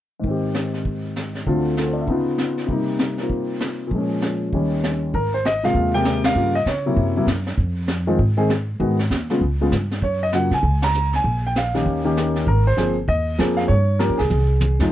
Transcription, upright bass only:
5.14 G#1
5.75 D#2
6.35 G2
6.66 C#3
6.96 F#2
7.26 F#2
7.58 F2
8.19 G#2
8.80 G#2
9.10 D#2
9.41 C#2
9.71 G2
10.02 F#2
10.51 C#3
10.63 C#2
11.24 A#1
11.86 D#2
12.47 G#1
12.77 G1
13.08 D#2
13.39 F2
13.69 G2
14.09 F2
14.20 C#2
14.30 C2
14.79 E2

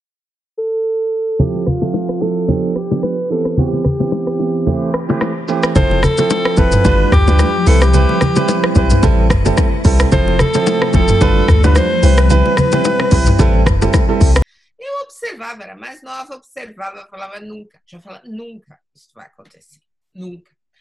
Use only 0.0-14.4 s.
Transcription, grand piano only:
1.39 F3 C4 E4 A4
1.81 F3 C4 A4 E5
2.21 F3 C4 E4 A4
2.48 F3 B3 D4 G4
2.90 F3 B3 D4 G4
3.30 E3 B3 C4 G4
3.57 E3 B3 C4 G4
3.99 E3 B3 C4 G4
4.39 E3 B3 C4 G4
4.66 E3 A3 C4 G4
5.08 E3 A3 C4 G4
5.48 E3 A3 C4 G4
5.75 F3 C4 E4 A4
6.18 F3 C4 E4 A4
6.57 F3 C4 E4 A4
6.85 G3 D4 F4 B4
7.27 G3 D4 F4 B4
7.66 G3 C4 E4 B4
7.94 G3 C4 E4 B4
8.36 G3 C4 E4 B4
8.75 G3 C4 E4 B4
9.03 G3 C4 E4 A4
9.45 G3 C4 E4 A4
9.85 G3 C4 E4 A4
10.12 F3 C4 E4 A4
10.54 F3 C4 E4 A4
10.94 F3 C4 E4 A4
11.21 G3 D4 F4 B4
11.63 G3 D4 F4 B4
12.03 G3 C4 E4 B4
12.30 G3 C4 E4 B4
12.72 G3 C4 E4 B4
13.12 G3 C4 E4 B4
13.39 G3 C4 E4 A4
13.81 G3 C4 E4 A4
14.09 G3 C4 E4 A4

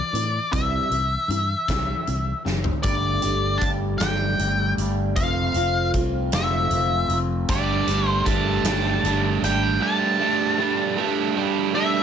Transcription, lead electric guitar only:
Already playing: D5
0.53 E5
2.83 D5
3.58 A5
3.98 G5
5.16 F5
6.35 E5
7.50 D5
8.09 C5
8.25 A5
9.44 G5
9.82 A5
11.75 E5

